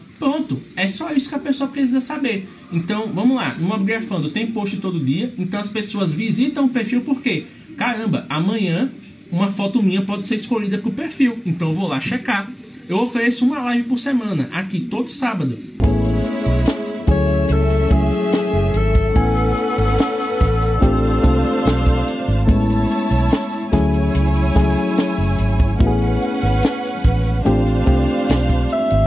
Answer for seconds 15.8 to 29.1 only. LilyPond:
<<
  \new Staff \with { instrumentName = "String section" } { \time 4/4 \key a \major \tempo 4 = 72 <gis e' cis''>4. <a cis' e''>2~ <a cis' e''>8 | <cis' b' fis''>2 <d' c'' f''>2 | <e' cis'' a''>4. <e' cis'' gis''>2~ <e' cis'' gis''>8 | <cis' b' fis''>2 <d' c'' f''>2 | }
  \new Staff \with { instrumentName = "Alto saxophone" } { \time 4/4 \key a \major r4. cis''8 a'8 gis'4 a'8~ | a'2.~ a'8 r8 | r1 | r2. r8 e''8 | }
  \new Staff \with { instrumentName = "Reed electric piano" } { \time 4/4 \key a \major <a b cis' e' gis'>4. <fis a cis' e' gis'>4 <fis a cis' e' gis'>4 r8 | <a b cis' e' gis''>4. r8 <a c' d' f' g'>8 <a c' d' f' a'>4 r8 | <gis a b cis' e'>4. <fis a cis' e' gis'>4 <fis a cis' e' gis'>4 r8 | <a b cis' e' fis' gis'>4. r8 <a c' d' f' g'>8 <a c' d' f' g'>4 r8 | }
  \new Staff \with { instrumentName = "Fingered electric bass" } { \clef bass \time 4/4 \key a \major a,,8 r16 b,,16 r8 d,8 cis,8 cis,16 r8 fis,,16 gis,,8 | a,,8 r16 gis,,16 r8 a,,8 a,,8 c,16 r16 b,,8 r16 gis,,16 | a,,8 r16 b,,16 r8 d,8 cis,8 cis,16 r8 fis,,16 gis,,8 | a,,8 r16 gis,,16 r8 a,,8 a,,8 c,16 r16 b,,8 r16 gis,,16 | }
  \new DrumStaff \with { instrumentName = "Drums" } \drummode { \time 4/4 <hh bd>16 hh16 hh16 hh16 <hh sn>16 hh16 <hh bd>16 hh16 hh16 hh16 <hh bd>16 hh16 <hh sn>16 hh16 hh16 <hh bd>16 | <hh bd>16 hh16 hh16 hh16 <hh sn>16 hh16 <hh bd sn>16 hh16 <hh bd>16 hh16 <hh bd>16 hh16 <hh sn>16 <hh bd>16 hh16 hh16 | <hh bd>16 hh16 hh16 hh16 <hh sn>16 hh16 <hh bd sn>16 hh16 hh16 hh16 <hh bd sn>16 hh16 <hh sn>16 hh16 hh16 <hh bd>16 | <hh bd>16 hh16 hh16 hh16 <hh sn>16 hh16 <hh bd>16 hh16 hh16 hh16 <hh bd>16 hh16 <hh sn>16 <hh bd>16 hh16 hh16 | }
>>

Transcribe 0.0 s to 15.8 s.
Pronto, é só isso que a pessoa precisa saber. Então, vamos lá, no Mobgrafando tem post todo dia, então as pessoas visitam o perfil por quê? Caramba, amanhã uma foto minha pode ser escolhida para o perfil, então eu vou lá checar. Eu ofereço uma live por semana, aqui todo sábado.